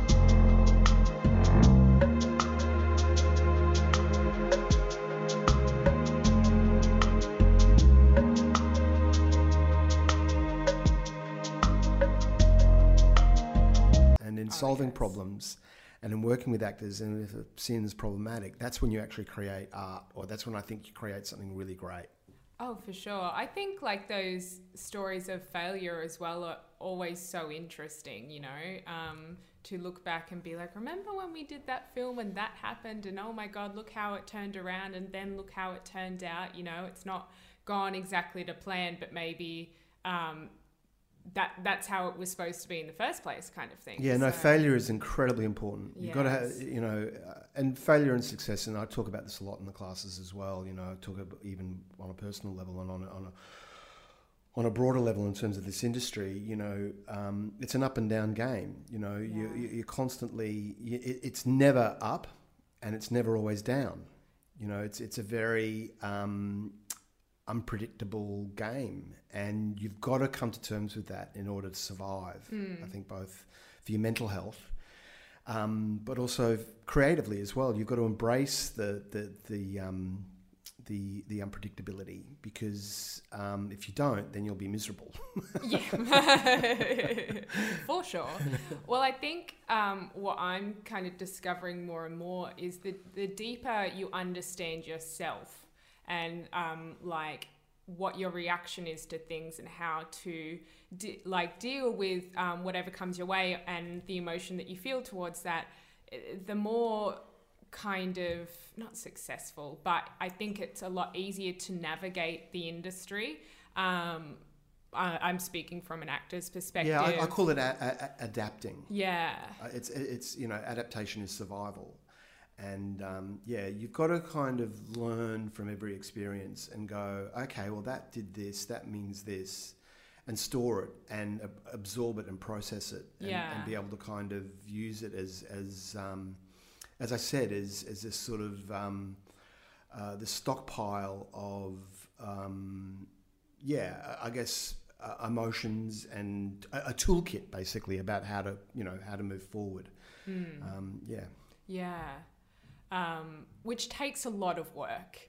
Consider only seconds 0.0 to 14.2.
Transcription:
0.00 14.16 D#3 medium
0.00 2.62 A#3 medium
0.00 1.53 G#4 medium
0.00 0.10 C5 medium
0.00 14.16 C5 medium
0.09 1.02 F1 medium
0.09 shaker medium
0.28 shaker soft
0.67 shaker soft
0.75 12.40 G#3 medium
0.86 finger snap medium
0.86 shaker medium
1.03 7.32 F4 medium
1.03 shaker soft
1.24 1.63 F1 loud
1.44 shaker soft
1.63 1.97 C2 medium
1.63 kick loud
1.63 shaker medium
2.01 4.32 D#2 loud
2.01 low woodblock medium
2.21 shaker soft
2.40 finger snap medium
2.40 shaker medium
2.59 shaker soft
2.98 shaker soft
3.17 shaker medium
3.36 shaker soft
3.75 shaker soft
3.94 finger snap medium
3.94 shaker medium
4.13 shaker soft
4.32 4.66 F1 loud
4.52 low woodblock medium
4.52 shaker soft
4.71 kick loud
4.71 shaker medium
4.90 shaker soft
5.29 shaker soft
5.48 5.81 C2 medium
5.48 finger snap medium
5.48 shaker medium
5.67 shaker soft
5.86 6.20 D#2 loud
5.86 low woodblock medium
6.06 shaker soft
6.24 7.17 F1 loud
6.24 shaker medium
6.44 shaker soft
6.83 shaker soft
7.02 finger snap medium
7.02 shaker medium
7.09 14.16 D#4 medium
7.21 shaker soft
7.40 7.78 F1 loud
7.59 shaker soft
7.78 8.12 C2 medium
7.78 kick loud
7.78 shaker medium
8.17 10.47 D#2 loud
8.17 low woodblock medium
8.36 shaker soft
8.55 finger snap medium
8.55 shaker medium
8.75 shaker soft
9.13 shaker soft
9.32 shaker soft
9.52 shaker soft
9.90 shaker soft
10.09 finger snap medium
10.09 shaker medium
10.29 shaker soft
10.47 10.81 F1 loud
10.67 low woodblock medium
10.67 shaker soft
10.86 kick loud
10.86 shaker soft
11.06 shaker soft
11.44 shaker soft
11.63 12.36 G1 medium
11.63 finger snap medium
11.63 shaker medium
11.82 shaker soft
12.01 low woodblock medium
12.21 shaker soft
12.40 13.32 F1 loud
12.40 13.16 D#5 medium
12.40 shaker medium
12.59 shaker soft
12.98 shaker soft
13.16 13.93 F5 medium
13.16 finger snap medium
13.16 shaker soft
13.27 14.16 A#3 medium
13.35 14.16 G#4 medium
13.35 shaker soft
13.55 13.93 F1 loud
13.75 shaker soft
13.93 14.16 C2 medium
13.93 14.16 D#5 medium
13.93 kick loud
13.93 shaker soft

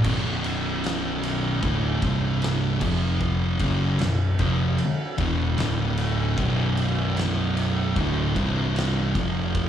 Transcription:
0.04 1.59 B0 medium
0.04 1.61 B1 loud
0.04 1.61 F#2 loud
0.04 1.62 B2 loud
0.04 kick loud
0.04 crash loud
0.44 ride medium
0.84 snare loud
0.84 ride medium
1.23 ride medium
1.61 1.99 D1 loud
1.61 2.00 D2 loud
1.61 2.01 A2 loud
1.61 2.01 D3 loud
1.61 kick loud
1.61 ride loud
2.01 2.77 C1 medium
2.01 2.79 C2 medium
2.01 2.80 G2 medium
2.01 2.80 C3 loud
2.01 kick loud
2.01 ride medium
2.42 snare loud
2.42 ride loud
2.81 3.56 F1 medium
2.81 3.59 F2 medium
2.81 3.59 C3 loud
2.81 3.59 F3 loud
2.81 kick loud
2.81 crash loud
3.21 kick loud
3.59 3.97 F#1 loud
3.59 3.98 F#2 loud
3.59 3.99 C#3 loud
3.59 3.99 F#3 loud
3.59 kick loud
3.59 ride medium
3.99 4.37 B0 medium
3.99 4.32 B1 medium
3.99 4.32 F#2 medium
3.99 snare loud
3.99 ride loud
4.39 4.76 F1 loud
4.39 4.78 F2 loud
4.39 4.78 C3 loud
4.39 4.78 F3 loud
4.39 kick loud
4.39 ride medium
4.78 ride loud
5.18 5.55 E1 medium
5.18 5.56 E2 medium
5.18 5.57 B2 loud
5.18 5.57 E3 loud
5.18 kick loud
5.18 ride medium
5.58 6.33 D1 loud
5.58 6.36 D2 loud
5.58 6.36 A2 loud
5.58 6.36 D3 loud
5.58 snare loud
5.58 ride loud
5.98 ride medium
6.37 7.92 B0 medium
6.37 7.94 B1 loud
6.37 7.95 F#2 loud
6.37 7.95 B2 loud
6.37 kick loud
6.37 ride loud
6.77 ride medium
7.17 snare loud
7.17 ride loud
7.57 ride medium
7.96 8.33 D1 loud
7.96 8.34 D2 loud
7.96 8.34 A2 loud
7.96 8.35 D3 loud
7.96 kick loud
7.96 ride loud
8.35 9.11 C1 medium
8.35 9.13 C2 loud
8.35 9.14 G2 loud
8.35 9.14 C3 loud
8.35 kick loud
8.35 ride medium
8.76 snare loud
8.76 ride loud
9.15 9.69 F1 medium
9.15 9.69 F2 loud
9.15 9.69 C3 loud
9.15 9.69 F3 loud
9.15 kick loud
9.15 ride medium
9.55 kick loud
9.55 ride loud

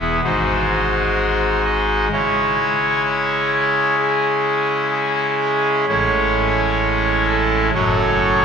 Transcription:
0.00 0.21 E1 soft
0.00 0.21 E2 soft
0.00 0.20 B3 soft
0.00 0.20 E4 soft
0.00 0.17 G#4 medium
0.24 2.08 G#1 soft
0.24 2.08 G#2 medium
0.24 2.08 G#3 soft
0.24 2.08 D#4 soft
0.24 2.08 F#4 soft
0.24 1.61 C5 medium
1.65 2.05 D#5 medium
2.12 5.85 C#3 soft
2.12 5.85 G#3 soft
2.12 5.85 C#4 soft
2.12 5.85 E4 soft
2.12 3.02 C#5 medium
3.04 3.96 C#5 medium
3.98 4.89 G#4 medium
4.91 5.86 G#4 medium
5.89 7.71 A1 soft
5.89 7.71 A2 medium
5.89 7.71 G#3 soft
5.89 7.71 C#4 soft
5.89 7.71 E4 soft
5.89 7.26 C#5 medium
7.29 7.68 A4 loud
7.74 8.45 F#1 medium
7.74 8.45 F#2 medium
7.74 8.45 F#3 soft
7.74 8.45 C#4 soft
7.74 8.45 A4 soft
7.74 8.45 C#5 loud

